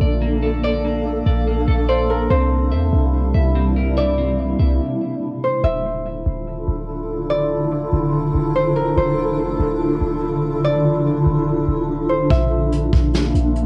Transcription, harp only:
0.00 0.74 C5 medium
0.00 0.69 E5 medium
0.64 2.49 D5 medium
1.89 2.30 C5 medium
2.10 4.22 A#4 medium
2.30 4.28 C5 loud
3.98 5.82 D5 loud
5.44 7.42 C5 medium
5.64 7.36 E5 loud
7.30 9.15 D5 loud
8.56 8.97 C5 medium
8.76 10.88 A#4 medium
8.97 10.95 C5 loud
10.64 12.49 D5 loud
12.09 13.65 C5 medium
12.30 13.65 E5 loud

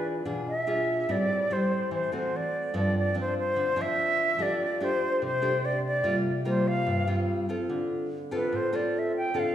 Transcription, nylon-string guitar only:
0.00 0.24 E3 medium
0.00 0.23 D4 medium
0.00 0.23 F4 medium
0.00 0.23 G#4 medium
0.25 1.06 B2 medium
0.25 0.52 D4 medium
0.25 0.52 F4 soft
0.25 0.52 G#4 soft
0.67 1.07 D4 medium
0.67 1.07 F4 medium
0.67 1.07 G#4 medium
1.09 1.89 A2 medium
1.09 1.46 G3 soft
1.09 1.47 C4 medium
1.09 1.47 E4 soft
1.50 2.09 G3 soft
1.50 2.09 C4 soft
1.50 2.09 E4 medium
1.91 2.30 E3 medium
2.12 2.70 A3 soft
2.12 2.71 C4 soft
2.12 2.71 F#4 medium
2.74 3.54 G2 medium
2.74 3.12 F3 soft
2.74 3.12 C4 soft
2.74 3.12 D4 medium
3.14 3.73 F3 soft
3.14 3.73 C4 medium
3.14 3.74 D4 medium
3.56 4.37 D3 medium
3.76 4.35 F3 medium
3.76 4.35 C4 medium
3.76 4.35 D4 medium
4.38 5.19 F3 medium
4.38 4.65 A3 soft
4.38 4.66 D4 soft
4.38 4.66 G4 medium
4.80 5.39 A3 soft
4.80 5.39 D4 soft
4.80 5.39 G4 medium
5.22 6.02 C3 medium
5.42 6.00 A3 medium
5.42 6.01 D4 medium
5.42 6.01 G4 medium
6.04 6.84 C3 medium
6.04 6.30 G3 soft
6.04 6.31 A#3 soft
6.04 6.31 F4 medium
6.45 7.04 G3 soft
6.45 7.04 A#3 medium
6.45 7.04 F4 medium
6.86 7.26 G2 medium
7.07 7.45 G3 medium
7.07 7.45 C4 medium
7.07 7.45 F4 medium
7.49 8.07 C4 soft
7.49 8.08 F4 medium
7.49 8.08 A4 medium
7.70 8.50 D3 medium
8.31 8.69 C4 medium
8.31 8.69 F4 medium
8.31 8.69 A4 medium
8.53 9.32 A2 medium
8.73 9.31 C4 medium
8.73 9.31 F4 medium
8.73 9.31 A4 medium
9.34 9.54 D3 medium
9.34 9.54 C4 soft
9.34 9.54 F4 soft
9.34 9.54 A4 medium

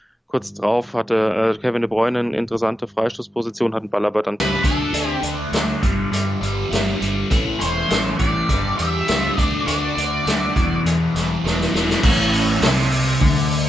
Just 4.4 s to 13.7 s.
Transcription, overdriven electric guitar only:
4.40 4.62 G2 medium
4.40 4.62 D3 medium
4.40 4.62 G3 medium
4.63 4.91 D3 medium
4.63 4.92 A3 medium
4.63 4.92 D4 loud
4.92 5.20 D3 medium
4.92 5.21 A3 medium
4.92 5.21 D4 medium
5.21 5.51 D3 medium
5.21 5.51 A3 medium
5.21 5.52 D4 medium
5.52 5.80 D3 medium
5.52 5.80 A3 medium
5.52 5.81 D4 medium
5.81 6.10 G2 medium
5.81 6.11 D3 medium
5.81 6.11 G3 medium
6.11 6.39 G2 medium
6.11 6.40 D3 medium
6.11 6.40 G3 loud
6.40 6.69 G2 medium
6.40 6.70 D3 medium
6.40 6.70 G3 medium
6.70 6.98 G2 medium
6.70 6.99 D3 medium
6.70 7.00 G3 medium
7.00 7.28 G2 medium
7.00 7.28 D3 medium
7.00 7.29 G3 medium
7.30 7.58 A2 medium
7.30 7.58 E3 medium
7.30 7.59 A3 medium
7.59 7.87 A2 medium
7.59 7.88 E3 medium
7.59 7.89 A3 medium
7.89 8.17 A2 medium
7.89 8.18 E3 medium
7.89 8.18 A3 medium
8.18 8.47 A2 medium
8.18 8.47 E3 medium
8.18 8.47 A3 medium
8.48 8.77 G2 medium
8.48 8.77 D3 medium
8.48 8.78 G3 loud
8.78 9.06 G2 medium
8.78 9.06 D3 medium
8.78 9.07 G3 medium
9.07 9.35 G2 medium
9.07 9.36 D3 medium
9.07 9.36 G3 medium
9.37 9.65 D3 medium
9.37 9.66 A3 medium
9.37 9.66 D4 medium
9.66 9.95 D3 medium
9.66 9.96 A3 medium
9.66 9.96 D4 medium
9.96 10.24 D3 medium
9.96 10.25 A3 medium
9.96 10.25 D4 medium
10.25 10.53 D3 medium
10.25 10.54 A3 medium
10.25 10.54 D4 medium
10.55 10.84 E2 medium
10.55 10.84 B2 medium
10.55 10.85 E3 loud
10.85 11.13 E2 medium
10.85 11.14 B2 medium
10.85 11.14 E3 loud
11.14 11.42 E2 medium
11.14 11.43 B2 medium
11.14 11.43 E3 medium
11.44 11.72 E2 medium
11.44 11.73 B2 medium
11.44 11.73 E3 medium
11.73 12.01 E2 medium
11.73 12.01 B2 medium
11.73 12.02 E3 medium
12.03 12.62 A2 loud
12.62 13.20 C3 loud
13.20 13.68 D3 loud

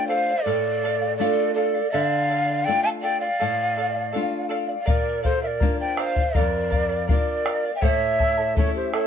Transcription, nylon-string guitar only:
0.00 0.31 A3 medium
0.00 0.32 D4 medium
0.00 0.32 F4 medium
0.46 1.17 A2 medium
1.20 1.79 A3 medium
1.20 1.79 D4 soft
1.20 1.79 F4 medium
1.94 2.65 D3 medium
2.68 3.27 A3 medium
2.68 3.27 D4 soft
2.68 3.27 F4 medium
3.41 4.12 A2 medium
4.15 4.74 A3 soft
4.15 4.74 D4 soft
4.15 4.74 F4 medium
4.89 5.60 A#2 medium
5.62 6.21 A#3 medium
5.62 6.21 D4 soft
5.62 6.21 F4 medium
6.36 7.07 F2 medium
7.10 7.69 A#3 soft
7.10 7.69 D4 soft
7.10 7.69 F4 soft
7.83 8.55 A2 medium
8.58 9.06 A3 medium
8.58 9.06 C#4 soft
8.58 9.06 E4 medium

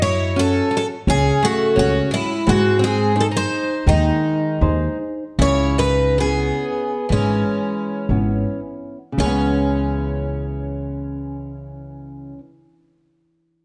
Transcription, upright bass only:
0.00 0.57 F#2 medium
1.07 1.30 C#2 loud
1.77 2.00 C#2 medium
2.48 3.38 G#2 medium
3.87 4.10 D#2 loud
4.61 4.86 D#2 loud
5.39 6.50 C#2 medium
7.10 7.42 G#1 medium
8.09 8.43 G#1 medium
9.18 12.38 C#2 medium

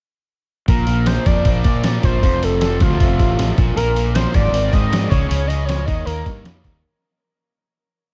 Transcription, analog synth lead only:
0.69 1.08 A#4 loud
1.06 1.27 C5 medium
1.26 1.45 D5 medium
1.47 1.99 D5 medium
2.05 2.21 C5 medium
2.22 2.45 C5 loud
2.44 2.60 A4 medium
2.61 2.78 A4 medium
2.81 3.53 F4 loud
3.76 4.11 A#4 loud
4.14 4.35 C5 loud
4.34 4.53 D5 medium
4.54 4.74 D5 loud
4.73 5.11 D#5 loud
5.09 5.49 C#5 medium
5.47 5.66 D#5 loud
5.65 5.87 C#5 loud
5.85 6.05 D#5 medium
6.05 6.41 A#4 medium

